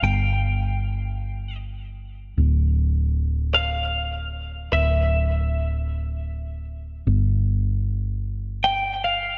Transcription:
X:1
M:6/8
L:1/8
Q:3/8=51
K:Gdor
V:1 name="Clean electric guitar"
g4 z2 | z3 f2 z | e4- e z | z4 g f |]
V:2 name="Fingered electric bass" clef=bass
G,,,6 | D,,,6 | D,,,6 | G,,,6 |]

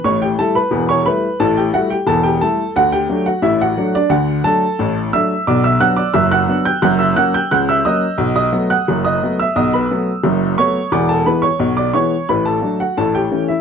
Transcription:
X:1
M:2/4
L:1/16
Q:1/4=88
K:D
V:1 name="Upright piano"
[cc'] [Gg] [Aa] [Bb]2 [cc'] [Bb]2 | [Aa] [Gg] [Ff] [Gg] [Aa] [Gg] [Aa]2 | [Ff] [Gg]2 [Ff] [Ee] [Ff]2 [Dd] | [Ff]2 [Aa]4 [ee']2 |
[dd'] [ee'] [ff'] [dd'] [ee'] [ff']2 [gg'] | [ff'] [ee'] [ff'] [gg'] [ff'] [ee'] [_e_e']2- | [_e_e'] [^d^d']2 [ff']2 [dd']2 [=e=e'] | [^d^d'] [Bb] z4 [cc']2 |
[dd'] [Aa] [Bb] [cc']2 [dd'] [cc']2 | [Bb] [Aa]2 [Ff] [Aa] [Gg]2 [Ee] |]
V:2 name="Upright piano" clef=bass
[A,,,A,,]2 [G,A,E]2 [E,,,E,,]2 [G,A,E]2 | [A,,,A,,]2 [G,A,E]2 [E,,,E,,]2 [G,A,E]2 | [D,,D,]2 [F,A,D]2 [A,,,A,,]2 [F,A,D]2 | [D,,D,]2 [F,A,D]2 [A,,,A,,]2 [F,A,D]2 |
[B,,,B,,]2 [F,B,D]2 [F,,,F,,]2 [F,B,D]2 | [F,,,F,,]2 [F,^A,C]2 [C,,C,]2 [F,A,C]2 | [B,,,B,,]2 [F,A,B,]2 [F,,,F,,]2 [F,A,B,]2 | [B,,,B,,]2 [F,A,B,]2 [F,,,F,,]2 [F,A,B,]2 |
[E,,,E,,]2 [E,^G,B,]2 [B,,,B,,]2 [E,G,B,]2 | [A,,,A,,]2 [F,A,D]2 [A,,,A,,]2 [E,A,C]2 |]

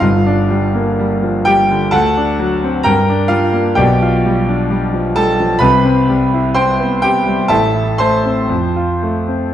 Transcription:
X:1
M:2/4
L:1/16
Q:1/4=64
K:Gphr
V:1 name="Grand piano"
[Ff]6 [Gg]2 | [=A^f=a]4 [Bgb]2 [=F=f]2 | [K:C] [Gdg]6 [Aa]2 | [Bb]4 [cgc']2 [Gg]2 |
[Aea]2 [cac']6 |]
V:2 name="Grand piano" clef=bass
[G,,,G,,] D G, B, G, F, G, D, | D,, D ^F, C G,, D G, B, | [K:C] [B,,,B,,] F G, D G, F, G, F, | [C,,C,] C G, E C B, C G, |
[A,,,A,,] E A, C F,, F A, C |]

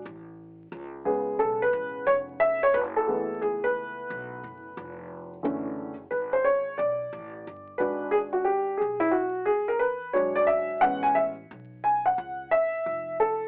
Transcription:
X:1
M:4/4
L:1/16
Q:"Swing 16ths" 1/4=89
K:A
V:1 name="Upright piano"
z6 G2 A B3 c2 e c | B A3 G B8- B2 z | z4 B =c ^c2 d6 B2 | G F =G2 ^G E F2 G _B =B2 c d e2 |
f g e2 z2 g f3 e4 A2 |]
V:2 name="Upright piano"
z6 [C,G,B,]8- [C,G,B,]2 | z2 [E,A,B,G]12- [E,A,B,G]2 | [D,E,A,C]2 z12 [G,DF]2- | [G,DF]4 z8 [F,G,D]4 |
[G,B,C]2 z12 z2 |]
V:3 name="Upright bass" clef=bass
A,,,4 C,,4 B,,,2 A,,,2 =F,,,4 | F,,,4 C,,4 B,,,2 F,,,2 =F,,,4 | F,,,4 G,,,4 B,,,2 A,,,2 =G,,,2 ^G,,,2- | G,,,4 B,,,4 D,,2 E,,2 E,,,4 |
A,,,4 B,,,4 C,,2 A,,,2 =F,,,4 |]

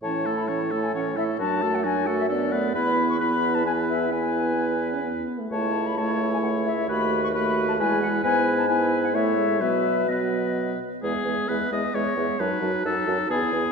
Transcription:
X:1
M:3/4
L:1/16
Q:1/4=132
K:Emix
V:1 name="Flute"
a3 b a3 g f2 e2 | a3 f g2 f e d4 | b3 c' b3 a g2 e2 | g8 z4 |
[K:E] a3 b a3 g f2 e2 | b3 c' b3 a g2 f2 | g3 a g3 f e4 | e4 d6 z2 |
e2 e2 e2 e2 e2 e2 | a2 a2 a2 a2 g2 g2 |]
V:2 name="Oboe"
c2 A2 c2 A2 c2 A2 | F2 A2 F2 A2 A2 B2 | B4 B4 B4 | B8- B2 z2 |
[K:E] c4 c8 | B4 B4 B4 | B4 B4 c4 | B4 B6 z2 |
G4 B2 d2 c4 | B4 A4 G4 |]
V:3 name="Clarinet"
C2 E2 C2 E2 C2 E2 | D2 F2 D2 F2 D2 B,2 | E4 E4 E4 | E8- E2 z2 |
[K:E] E4 E8 | F4 F4 E4 | E4 E4 E4 | B,4 B,6 z2 |
B,2 B,2 B,2 B,2 B,2 B,2 | D2 D2 D2 D2 E2 E2 |]
V:4 name="French horn"
E,2 A,2 E,2 A,2 E,2 A,2 | F,2 A,2 F,2 A,2 B,2 A,2 | B,4 B,4 B,4 | B,4 B,3 C B,3 A, |
[K:E] A,4 A,8 | A,4 A,4 G,4 | B,4 B,4 A,2 G,2 | F,4 F,6 z2 |
G,2 G,2 G,2 G,2 G,2 G,2 | F,2 F,2 F,2 F,2 B,2 B,2 |]
V:5 name="Bassoon" clef=bass
A,,12 | F,,12 | E,,12- | E,,8- E,,2 z2 |
[K:E] C,,12 | D,,8 E,,4 | G,,8 A,,4 | B,,8- B,,2 z2 |
E,,2 E,,2 E,,2 E,,2 E,,2 E,,2 | F,,2 F,,2 F,,2 F,,2 E,,2 E,,2 |]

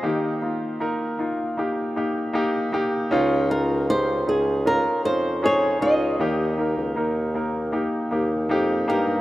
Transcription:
X:1
M:4/4
L:1/16
Q:1/4=78
K:Ebmix
V:1 name="Nylon-string guitar"
e4 z12 | z2 B2 c2 A2 B2 c2 d2 e2- | e4 z8 z2 B2 |]
V:2 name="Grand piano"
[B,EG]2 [B,EF]2 [B,EB]2 [B,EF]2 [B,EG]2 [B,EG]2 [B,EG]2 [B,EG]2 | [DEF]2 [DEF]2 [DEG]2 [DEA]2 [DEF]2 [DEF]2 [DEA]2 [DEF]2 | [B,EG]2 [B,EB]2 [B,EB]2 [B,EB]2 [B,EG]2 [B,EG]2 [B,EG]2 [B,EG]2 |]
V:3 name="Grand piano" clef=bass
E,6 z8 z2 | D,6 z8 z2 | E,6 z8 z2 |]
V:4 name="Bassoon" clef=bass
z16 | D,,6 D,,3 z F,,4 D,,2 | E,,3 D,, E,,4- E,, z E,,2 F,,2 G,,2 |]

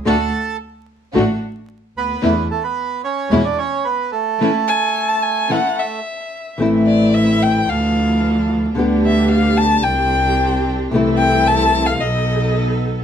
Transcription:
X:1
M:4/4
L:1/16
Q:1/4=110
K:A
V:1 name="Violin"
z16 | z16 | z2 g3 a g2 f2 e6 | [K:Am] z2 d2 e2 g2 f6 z2 |
z2 e2 f2 a2 g6 z2 | z2 g2 a3 f ^d4 z4 |]
V:2 name="Bandoneon"
[Aa]4 z8 z2 [B,B]2- | [B,B]2 [A,A] [B,B]3 [Cc]3 [Dd] [Cc]2 [B,B]2 [A,A]2- | [A,A]12 z4 | [K:Am] z16 |
z16 | z16 |]
V:3 name="String section"
[A,DF]2 z6 [A,DF]2 z6 | [A,DE]2 z6 [G,CE]2 z6 | [A,CE]2 z6 [A,CE]2 z6 | [K:Am] [A,CE]8 [E,F,D]8 |
[B,DG]8 [CDG]8 | [CEA]8 [B,^DA]8 |]
V:4 name="Nylon-string guitar"
[D,A,DF]2 z6 [D,A,DF]2 z6 | [D,A,B,E]2 z6 [B,,E,G,CE]2 z6 | [E,A,CE]2 z6 [E,A,CE]2 z6 | [K:Am] [E,A,CE]8 z8 |
[D,G,B,G]8 z8 | [C,E,A,CE]8 z8 |]
V:5 name="Double bass" clef=bass
D,,2 z6 A,,,2 z4 D,,2 | E,,2 z6 E,,2 z6 | z16 | [K:Am] A,,,8 D,,8 |
D,,8 C,,8 | C,,8 B,,,8 |]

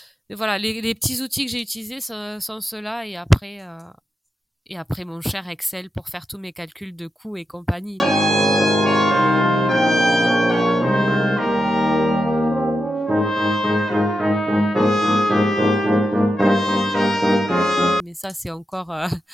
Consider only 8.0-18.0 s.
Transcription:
X:1
M:3/4
L:1/8
Q:1/4=108
K:Ab
V:1 name="Trumpet"
a3 d c2 | g3 d c2 | B4 z2 | c3 F E2 |
A2 G3 z | c2 B2 A2 |]
V:2 name="Trumpet"
A2 F4 | E2 D D E F | G4- G z | E E E E E E |
=D D D D D D | E E E E F F |]
V:3 name="French horn"
C2 E2 E2 | C2 B,2 A,2 | G,2 G, B, C D | A, A, A, A, A, A, |
B, B, B, B, B, B, | B, B, B, B, D D |]
V:4 name="Euphonium" clef=bass
E, D, C,2 E, F, | E, D, F,2 E,2 | E,4- E, z | E, E, E, E, E, E, |
F, F, F, F, F, F, | E, E, E, E, A, A, |]
V:5 name="Tuba" clef=bass
A,,,4 C,,2 | B,,,4 C,,2 | E,,4- E,, z | A,, A,, A,, A,, A,, A,, |
A,, A,, A,, A,, A,, A,, | G,, G,, G,, G,, F,, F,, |]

